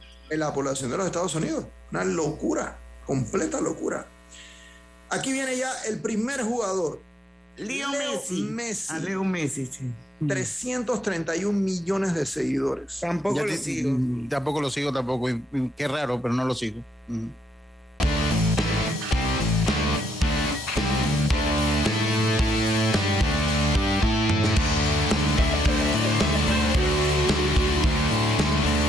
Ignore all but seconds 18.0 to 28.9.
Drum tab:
CC |----------------|----------------|----------------|x---------------|
HH |o-o-o-o-o-o-o-o-|o-o-o-o-o-o-o-o-|o-o-o-o-o-------|--o-o-o-o-o-o-o-|
SD |----o-------o---|----o-------o---|----o----------o|----o-------o---|
T2 |----------------|----------------|--------------o-|----------------|
BD |o-------o-------|o-------o-------|o-----o---o-o---|o-----o-o-------|

CC |----------------|
HH |o-o-o-o-o-o-o-o-|
SD |----o-------o---|
T2 |----------------|
BD |o-----o-o-------|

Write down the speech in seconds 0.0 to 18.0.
en la población de los Estados Unidos. Una locura, completa locura. Aquí viene ya el primer jugador. Leo, Leo Messi. Messi. A Leo Messi, sí. 331 millones de seguidores. Tampoco Ya lo sigo. mm, Tampoco lo sigo, tampoco. Qué raro, pero no lo sigo. Mm.